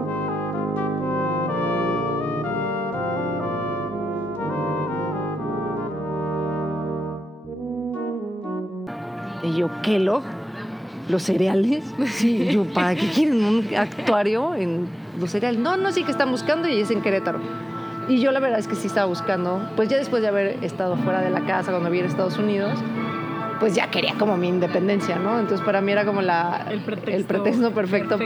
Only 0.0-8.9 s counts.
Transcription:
<<
  \new Staff \with { instrumentName = "Trumpet" } { \time 3/4 \key ees \major \tempo 4 = 122 c''8 aes'8 f'8 g'8 c''4 | d''4. ees''8 f''4 | f''4 d''4 r4 | bes'16 c''8. bes'8 aes'8 g'8. f'16 |
ees'2~ ees'8 r8 | \key ees \minor r4 ges'4 ges'4 | }
  \new Staff \with { instrumentName = "Flugelhorn" } { \time 3/4 \key ees \major c'4 c'4 c'4 | bes4. r8 bes4 | c'8 d'8 f'4 f'4 | bes4 c'4 bes4 |
bes2~ bes8 r8 | \key ees \minor r4 ges'4 ges'4 | }
  \new Staff \with { instrumentName = "French horn" } { \clef bass \time 3/4 \key ees \major aes4 aes4 g8 f8~ | f4 d4 g4 | f4. r8 aes4 | g4 f8 g8 aes4 |
g2~ g8 r8 | \key ees \minor r4 ees'4 ees'4 | }
  \new Staff \with { instrumentName = "Trombone" } { \clef bass \time 3/4 \key ees \major ees2. | d8 g8 f8 ees8 d4 | c4 bes,8 d8 f4 | ees4 ees4 d4 |
ees2~ ees8 r8 | \key ees \minor bes16 ces'8. bes8 aes8 ges8 ges8 | }
  \new Staff \with { instrumentName = "Tuba" } { \clef bass \time 3/4 \key ees \major aes,,2. | bes,,2~ bes,,8 r8 | aes,,2. | g,,4 aes,,4 bes,,4 |
ees,2~ ees,8 r8 | \key ees \minor ees,4 r2 | }
>>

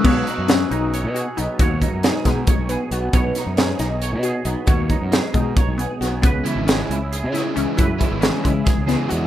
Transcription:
<<
  \new Staff \with { instrumentName = "Clean electric guitar" } { \time 7/8 \key b \major \tempo 4 = 136 << { cis''8 dis'8 gis'8 dis'8 cis''8 gis'4 | cis''8 dis'8 gis'8 dis'8 cis''8 gis'4 | cis''8 dis'8 gis'8 dis'8 cis''8 gis'4 | cis''8 dis'8 gis'8 dis'8 cis''8 gis'4 |
b'8 e'8 gis'8 e'8 gis'8 gis'4 | b'8 e'8 gis'8 e'8 gis'8 gis'4 | } \\ { b,2. b8 | b,2. b8 | b,2. b8 | b,2. b8 |
cis2. e8 | cis2. e8 | } >> }
  \new Staff \with { instrumentName = "Synth pluck" } { \time 7/8 \key b \major b4 cis'8 dis'4 fis'8 dis'8 | fis'4 dis'8 gis4 b8 fis'8 | b4 cis'8 dis'4 fis'8 dis'8 | fis'4 dis'8 gis4 b8 fis'8 |
b4 cis'8 r4 e'8 cis'8 | e'4 cis'8 gis4 b8 fis'8 | }
  \new Staff \with { instrumentName = "Overdriven electric guitar" } { \clef bass \time 7/8 \key b \major r2. r8 | r2. r8 | r2. r8 | r2. r8 |
r8 <cis e gis cis'>8 <cis e gis cis'>8 r4 <cis e gis cis'>8 <cis e gis cis'>8 | r8 <cis e gis cis'>8 <cis e gis cis'>8 r4 <cis e gis cis'>8 <cis e gis cis'>8 | }
  \new Staff \with { instrumentName = "Fingered electric bass" } { \clef bass \time 7/8 \key b \major b,,8 r16 fis,8. b,,8. b,8 r16 b,,16 r16 | dis,8. fis,8 r16 b,8 r16 b,,8 r16 b,,8 | b,,8 r16 fis,8. b,,8. b,8 r16 b,,16 r16 | dis,8. fis,8 r16 b,8 r16 b,,8 r16 b,,8 |
cis,8 r16 gis,,8. cis,8. cis8 r16 cis,16 r16 | fis,8. gis,,8 r16 cis8 r16 cis,8 r16 e,8 | }
  \new DrumStaff \with { instrumentName = "Drums" } \drummode { \time 7/8 <cymc bd>8 hh8 <hh sn>8 hh8 hh8 hh8 hh8 | <hh bd>8 <hh bd>8 <hh sn>8 <hh bd sn>8 <hh bd>8 hh8 hh8 | <hh bd>8 <hh sn>8 <hh sn>8 <hh sn>8 hh8 hh8 hh8 | <hh bd>8 <hh bd>8 <hh sn>8 <hh bd>8 <hh bd>8 hh8 <hh sn>8 |
<hh bd>8 hh8 <hh sn>8 hh8 hh8 <hh sn>8 hh8 | <hh bd>8 <hh bd>8 <hh sn>8 <hh bd>8 <hh bd sn>8 <hh sn>8 hh8 | }
>>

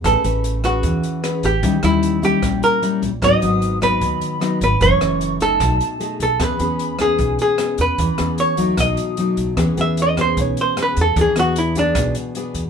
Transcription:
<<
  \new Staff \with { instrumentName = "Flute section" } { \time 4/4 \key e \major \tempo 4 = 151 r1 | r2 r8 ais''4 r8 | dis'''4. b''2 b''8 | cis'''4. a''2 a''8 |
b''4. gis''4 gis''4 b''8~ | b''4 cis'''4 dis'''4. r8 | r1 | r1 | }
  \new Staff \with { instrumentName = "Hollow-body jazz guitar" } { \time 4/4 \key e \major a'4. fis'2 g'8~ | g'8 e'4 g'4 ais'4 r8 | dis''4. b'2 b'8 | cis''4. a'2 a'8 |
b'4. gis'4 gis'4 b'8~ | b'4 cis''4 dis''4. r8 | r8 e''8 dis''8 c''8 cis''8 c''8 b'8 a'8 | gis'8 fis'8 e'8 d'4 r4. | }
  \new Staff \with { instrumentName = "Nylon-string guitar" } { \time 4/4 \key e \major << { <cis' gis' b'>8 <cis' b'>4 <cis' gis' b'>4. <cis' gis' b'>8 r8 | <g cis' e'>8 <g cis' e'>4 <g cis' e'>4. <g cis' e'>8 r8 | <fis b dis'>8 <fis b dis'>4 <fis b dis'>4. <fis b dis'>8 r8 | <e a cis'>8 <e a cis'>4 <a dis'>4. <a dis' gis'>8 r8 |
<b cis' gis'>8 <b cis' gis'>4 <b cis' gis'>4. <b cis' gis'>4~ | <b cis' gis'>8 <b cis' gis'>4 <fis a dis'>4. <fis a dis'>4 | <b cis' gis'>8 <b cis' gis'>4 <b cis' gis'>4. <b cis' gis'>8 r8 | <b d' gis'>8 <b d' gis'>4 <b d' gis'>4. <b d' gis'>8 r8 | } \\ { a2 e2 | dis2 ais,2 | gis,2 dis2 | fis,2 b,2 |
e2 b,2 | e2 b,2 | e2 b,2 | e2 b,2 | } >> }
  \new Staff \with { instrumentName = "Upright bass" } { \clef bass \time 4/4 \key e \major a,,16 r16 a,,4. e,8 r4 a,,8 | dis,16 r16 dis,4. ais,,8 r4 ais,,8 | gis,,16 r16 gis,,4. dis,8 r4 gis,,8 | fis,,16 r16 fis,,4. b,,8 r4 b,,8 |
e,16 r16 e,4. b,,8 r4 e,8 | e,16 r16 e,4. b,,8 r4 b,,8 | e,16 r16 e,4. b,,8 r4 e,8 | e,16 r16 e,4. b,,8 r4 e,8 | }
  \new DrumStaff \with { instrumentName = "Drums" } \drummode { \time 4/4 <hh bd ss>8 hh8 hh8 <hh bd ss>8 <hh bd>8 hh8 <hh ss>8 <hh bd>8 | <hh bd>8 <hh ss>8 hh8 <hh bd>8 <hh bd ss>8 hh8 hh8 <hh bd>8 | <hh bd ss>8 hh8 hh8 <hh bd ss>8 <hh bd>8 hh8 <hh ss>8 <hh bd>8 | <hh bd>8 <hh ss>8 hh8 <hh bd>8 <hh bd ss>8 hh8 hh8 <hh bd>8 |
<hh bd ss>8 hh8 hh8 <hh bd ss>8 <hh bd>8 hh8 <hh ss>8 <hh bd>8 | <hh bd>8 <hh ss>8 hh8 <hh bd>8 <hh bd ss>8 hh8 hh8 <hh bd>8 | <hh bd ss>8 hh8 hh8 <hh bd ss>8 <hh bd>8 hh8 <hh ss>8 <hh bd>8 | <hh bd>8 <hh ss>8 hh8 <hh bd>8 <hh bd ss>8 hh8 hh8 <hh bd>8 | }
>>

